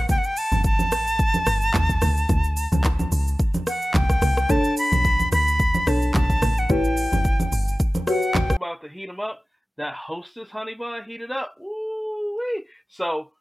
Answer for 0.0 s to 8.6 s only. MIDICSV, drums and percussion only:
0, 0, Header, 1, 2, 480
1, 0, Start_track
1, 0, Key_signature, 2, "minor"
1, 0, Tempo, 550459
1, 80, Time_signature, 4, 2, 24, 8
1, 7470, End_track
2, 0, Start_track
2, 0, Title_t, "Drums"
2, 80, Note_on_c, 9, 36, 125
2, 80, Note_on_c, 9, 82, 87
2, 82, Note_on_c, 9, 64, 78
2, 167, Note_off_c, 9, 36, 0
2, 167, Note_off_c, 9, 82, 0
2, 169, Note_off_c, 9, 64, 0
2, 207, Note_on_c, 9, 82, 52
2, 294, Note_off_c, 9, 82, 0
2, 320, Note_on_c, 9, 46, 58
2, 320, Note_on_c, 9, 82, 94
2, 407, Note_off_c, 9, 46, 0
2, 407, Note_off_c, 9, 82, 0
2, 453, Note_on_c, 9, 82, 54
2, 456, Note_on_c, 9, 63, 83
2, 540, Note_off_c, 9, 82, 0
2, 543, Note_off_c, 9, 63, 0
2, 560, Note_on_c, 9, 82, 75
2, 561, Note_on_c, 9, 36, 110
2, 647, Note_off_c, 9, 82, 0
2, 649, Note_off_c, 9, 36, 0
2, 690, Note_on_c, 9, 63, 77
2, 693, Note_on_c, 9, 82, 56
2, 778, Note_off_c, 9, 63, 0
2, 780, Note_off_c, 9, 82, 0
2, 801, Note_on_c, 9, 46, 60
2, 801, Note_on_c, 9, 82, 100
2, 803, Note_on_c, 9, 37, 98
2, 888, Note_off_c, 9, 46, 0
2, 888, Note_off_c, 9, 82, 0
2, 891, Note_off_c, 9, 37, 0
2, 936, Note_on_c, 9, 82, 53
2, 1023, Note_off_c, 9, 82, 0
2, 1039, Note_on_c, 9, 82, 82
2, 1040, Note_on_c, 9, 36, 119
2, 1126, Note_off_c, 9, 82, 0
2, 1127, Note_off_c, 9, 36, 0
2, 1168, Note_on_c, 9, 82, 56
2, 1170, Note_on_c, 9, 63, 82
2, 1255, Note_off_c, 9, 82, 0
2, 1257, Note_off_c, 9, 63, 0
2, 1279, Note_on_c, 9, 37, 101
2, 1279, Note_on_c, 9, 46, 53
2, 1279, Note_on_c, 9, 82, 91
2, 1366, Note_off_c, 9, 37, 0
2, 1366, Note_off_c, 9, 46, 0
2, 1366, Note_off_c, 9, 82, 0
2, 1409, Note_on_c, 9, 82, 52
2, 1496, Note_off_c, 9, 82, 0
2, 1518, Note_on_c, 9, 39, 102
2, 1519, Note_on_c, 9, 36, 98
2, 1522, Note_on_c, 9, 82, 74
2, 1526, Note_on_c, 9, 63, 76
2, 1526, Note_on_c, 9, 64, 76
2, 1606, Note_off_c, 9, 36, 0
2, 1606, Note_off_c, 9, 39, 0
2, 1610, Note_off_c, 9, 82, 0
2, 1613, Note_off_c, 9, 63, 0
2, 1613, Note_off_c, 9, 64, 0
2, 1651, Note_on_c, 9, 36, 88
2, 1654, Note_on_c, 9, 82, 62
2, 1738, Note_off_c, 9, 36, 0
2, 1741, Note_off_c, 9, 82, 0
2, 1759, Note_on_c, 9, 64, 77
2, 1760, Note_on_c, 9, 37, 99
2, 1760, Note_on_c, 9, 46, 58
2, 1760, Note_on_c, 9, 82, 94
2, 1846, Note_off_c, 9, 64, 0
2, 1847, Note_off_c, 9, 37, 0
2, 1847, Note_off_c, 9, 46, 0
2, 1847, Note_off_c, 9, 82, 0
2, 1894, Note_on_c, 9, 82, 54
2, 1981, Note_off_c, 9, 82, 0
2, 1999, Note_on_c, 9, 82, 89
2, 2000, Note_on_c, 9, 36, 123
2, 2002, Note_on_c, 9, 64, 79
2, 2087, Note_off_c, 9, 36, 0
2, 2087, Note_off_c, 9, 82, 0
2, 2089, Note_off_c, 9, 64, 0
2, 2127, Note_on_c, 9, 82, 53
2, 2214, Note_off_c, 9, 82, 0
2, 2239, Note_on_c, 9, 46, 57
2, 2239, Note_on_c, 9, 82, 96
2, 2326, Note_off_c, 9, 46, 0
2, 2326, Note_off_c, 9, 82, 0
2, 2374, Note_on_c, 9, 82, 55
2, 2376, Note_on_c, 9, 63, 86
2, 2461, Note_off_c, 9, 82, 0
2, 2463, Note_off_c, 9, 63, 0
2, 2479, Note_on_c, 9, 39, 95
2, 2481, Note_on_c, 9, 36, 106
2, 2481, Note_on_c, 9, 82, 78
2, 2566, Note_off_c, 9, 39, 0
2, 2568, Note_off_c, 9, 82, 0
2, 2569, Note_off_c, 9, 36, 0
2, 2610, Note_on_c, 9, 63, 81
2, 2612, Note_on_c, 9, 82, 56
2, 2697, Note_off_c, 9, 63, 0
2, 2700, Note_off_c, 9, 82, 0
2, 2721, Note_on_c, 9, 46, 57
2, 2721, Note_on_c, 9, 82, 103
2, 2808, Note_off_c, 9, 46, 0
2, 2808, Note_off_c, 9, 82, 0
2, 2857, Note_on_c, 9, 82, 52
2, 2944, Note_off_c, 9, 82, 0
2, 2960, Note_on_c, 9, 36, 125
2, 2960, Note_on_c, 9, 82, 79
2, 3047, Note_off_c, 9, 82, 0
2, 3048, Note_off_c, 9, 36, 0
2, 3089, Note_on_c, 9, 82, 60
2, 3090, Note_on_c, 9, 63, 84
2, 3176, Note_off_c, 9, 82, 0
2, 3177, Note_off_c, 9, 63, 0
2, 3199, Note_on_c, 9, 37, 99
2, 3200, Note_on_c, 9, 46, 53
2, 3200, Note_on_c, 9, 82, 91
2, 3287, Note_off_c, 9, 37, 0
2, 3287, Note_off_c, 9, 46, 0
2, 3287, Note_off_c, 9, 82, 0
2, 3330, Note_on_c, 9, 82, 54
2, 3417, Note_off_c, 9, 82, 0
2, 3439, Note_on_c, 9, 36, 101
2, 3439, Note_on_c, 9, 39, 99
2, 3443, Note_on_c, 9, 82, 73
2, 3446, Note_on_c, 9, 63, 77
2, 3446, Note_on_c, 9, 64, 76
2, 3526, Note_off_c, 9, 36, 0
2, 3526, Note_off_c, 9, 39, 0
2, 3530, Note_off_c, 9, 82, 0
2, 3534, Note_off_c, 9, 63, 0
2, 3534, Note_off_c, 9, 64, 0
2, 3571, Note_on_c, 9, 36, 92
2, 3571, Note_on_c, 9, 37, 96
2, 3574, Note_on_c, 9, 82, 60
2, 3658, Note_off_c, 9, 36, 0
2, 3658, Note_off_c, 9, 37, 0
2, 3661, Note_off_c, 9, 82, 0
2, 3679, Note_on_c, 9, 64, 80
2, 3680, Note_on_c, 9, 46, 60
2, 3680, Note_on_c, 9, 82, 99
2, 3681, Note_on_c, 9, 37, 99
2, 3766, Note_off_c, 9, 64, 0
2, 3768, Note_off_c, 9, 37, 0
2, 3768, Note_off_c, 9, 46, 0
2, 3768, Note_off_c, 9, 82, 0
2, 3813, Note_on_c, 9, 37, 98
2, 3814, Note_on_c, 9, 82, 54
2, 3901, Note_off_c, 9, 37, 0
2, 3901, Note_off_c, 9, 82, 0
2, 3919, Note_on_c, 9, 82, 90
2, 3920, Note_on_c, 9, 36, 127
2, 3922, Note_on_c, 9, 64, 79
2, 4007, Note_off_c, 9, 82, 0
2, 4008, Note_off_c, 9, 36, 0
2, 4009, Note_off_c, 9, 64, 0
2, 4047, Note_on_c, 9, 82, 55
2, 4134, Note_off_c, 9, 82, 0
2, 4160, Note_on_c, 9, 46, 56
2, 4160, Note_on_c, 9, 82, 94
2, 4247, Note_off_c, 9, 46, 0
2, 4247, Note_off_c, 9, 82, 0
2, 4294, Note_on_c, 9, 82, 58
2, 4295, Note_on_c, 9, 63, 87
2, 4381, Note_off_c, 9, 82, 0
2, 4382, Note_off_c, 9, 63, 0
2, 4401, Note_on_c, 9, 36, 108
2, 4401, Note_on_c, 9, 82, 79
2, 4488, Note_off_c, 9, 82, 0
2, 4489, Note_off_c, 9, 36, 0
2, 4530, Note_on_c, 9, 63, 80
2, 4533, Note_on_c, 9, 82, 55
2, 4617, Note_off_c, 9, 63, 0
2, 4620, Note_off_c, 9, 82, 0
2, 4641, Note_on_c, 9, 46, 60
2, 4641, Note_on_c, 9, 82, 99
2, 4643, Note_on_c, 9, 37, 95
2, 4728, Note_off_c, 9, 46, 0
2, 4728, Note_off_c, 9, 82, 0
2, 4731, Note_off_c, 9, 37, 0
2, 4776, Note_on_c, 9, 82, 53
2, 4864, Note_off_c, 9, 82, 0
2, 4880, Note_on_c, 9, 36, 121
2, 4880, Note_on_c, 9, 82, 80
2, 4967, Note_off_c, 9, 82, 0
2, 4968, Note_off_c, 9, 36, 0
2, 5009, Note_on_c, 9, 82, 59
2, 5010, Note_on_c, 9, 63, 85
2, 5096, Note_off_c, 9, 82, 0
2, 5097, Note_off_c, 9, 63, 0
2, 5120, Note_on_c, 9, 37, 102
2, 5120, Note_on_c, 9, 46, 52
2, 5120, Note_on_c, 9, 82, 91
2, 5207, Note_off_c, 9, 37, 0
2, 5207, Note_off_c, 9, 46, 0
2, 5207, Note_off_c, 9, 82, 0
2, 5250, Note_on_c, 9, 82, 53
2, 5337, Note_off_c, 9, 82, 0
2, 5359, Note_on_c, 9, 36, 104
2, 5359, Note_on_c, 9, 39, 101
2, 5363, Note_on_c, 9, 82, 77
2, 5366, Note_on_c, 9, 63, 78
2, 5366, Note_on_c, 9, 64, 76
2, 5446, Note_off_c, 9, 36, 0
2, 5446, Note_off_c, 9, 39, 0
2, 5450, Note_off_c, 9, 82, 0
2, 5453, Note_off_c, 9, 63, 0
2, 5453, Note_off_c, 9, 64, 0
2, 5491, Note_on_c, 9, 36, 95
2, 5493, Note_on_c, 9, 82, 60
2, 5578, Note_off_c, 9, 36, 0
2, 5581, Note_off_c, 9, 82, 0
2, 5598, Note_on_c, 9, 64, 78
2, 5600, Note_on_c, 9, 37, 100
2, 5600, Note_on_c, 9, 46, 61
2, 5600, Note_on_c, 9, 82, 94
2, 5686, Note_off_c, 9, 64, 0
2, 5687, Note_off_c, 9, 46, 0
2, 5687, Note_off_c, 9, 82, 0
2, 5688, Note_off_c, 9, 37, 0
2, 5733, Note_on_c, 9, 82, 52
2, 5820, Note_off_c, 9, 82, 0
2, 5839, Note_on_c, 9, 82, 89
2, 5840, Note_on_c, 9, 36, 127
2, 5843, Note_on_c, 9, 64, 80
2, 5926, Note_off_c, 9, 82, 0
2, 5927, Note_off_c, 9, 36, 0
2, 5930, Note_off_c, 9, 64, 0
2, 5967, Note_on_c, 9, 82, 53
2, 6054, Note_off_c, 9, 82, 0
2, 6080, Note_on_c, 9, 46, 54
2, 6080, Note_on_c, 9, 82, 96
2, 6167, Note_off_c, 9, 46, 0
2, 6167, Note_off_c, 9, 82, 0
2, 6214, Note_on_c, 9, 82, 56
2, 6216, Note_on_c, 9, 63, 87
2, 6301, Note_off_c, 9, 82, 0
2, 6304, Note_off_c, 9, 63, 0
2, 6320, Note_on_c, 9, 82, 76
2, 6321, Note_on_c, 9, 36, 110
2, 6407, Note_off_c, 9, 82, 0
2, 6409, Note_off_c, 9, 36, 0
2, 6451, Note_on_c, 9, 63, 83
2, 6453, Note_on_c, 9, 82, 57
2, 6538, Note_off_c, 9, 63, 0
2, 6541, Note_off_c, 9, 82, 0
2, 6561, Note_on_c, 9, 46, 59
2, 6561, Note_on_c, 9, 82, 102
2, 6648, Note_off_c, 9, 46, 0
2, 6648, Note_off_c, 9, 82, 0
2, 6697, Note_on_c, 9, 82, 52
2, 6784, Note_off_c, 9, 82, 0
2, 6801, Note_on_c, 9, 36, 118
2, 6801, Note_on_c, 9, 82, 81
2, 6888, Note_off_c, 9, 36, 0
2, 6888, Note_off_c, 9, 82, 0
2, 6930, Note_on_c, 9, 63, 84
2, 6930, Note_on_c, 9, 82, 58
2, 7017, Note_off_c, 9, 82, 0
2, 7018, Note_off_c, 9, 63, 0
2, 7040, Note_on_c, 9, 37, 98
2, 7040, Note_on_c, 9, 46, 52
2, 7040, Note_on_c, 9, 82, 86
2, 7127, Note_off_c, 9, 37, 0
2, 7128, Note_off_c, 9, 46, 0
2, 7128, Note_off_c, 9, 82, 0
2, 7171, Note_on_c, 9, 82, 52
2, 7258, Note_off_c, 9, 82, 0
2, 7279, Note_on_c, 9, 36, 96
2, 7280, Note_on_c, 9, 39, 97
2, 7284, Note_on_c, 9, 82, 72
2, 7287, Note_on_c, 9, 63, 82
2, 7287, Note_on_c, 9, 64, 75
2, 7366, Note_off_c, 9, 36, 0
2, 7367, Note_off_c, 9, 39, 0
2, 7371, Note_off_c, 9, 82, 0
2, 7375, Note_off_c, 9, 63, 0
2, 7375, Note_off_c, 9, 64, 0
2, 7412, Note_on_c, 9, 36, 93
2, 7412, Note_on_c, 9, 37, 99
2, 7415, Note_on_c, 9, 82, 59
2, 7470, Note_off_c, 9, 36, 0
2, 7470, Note_off_c, 9, 37, 0
2, 7470, Note_off_c, 9, 82, 0
2, 7470, End_track
0, 0, End_of_file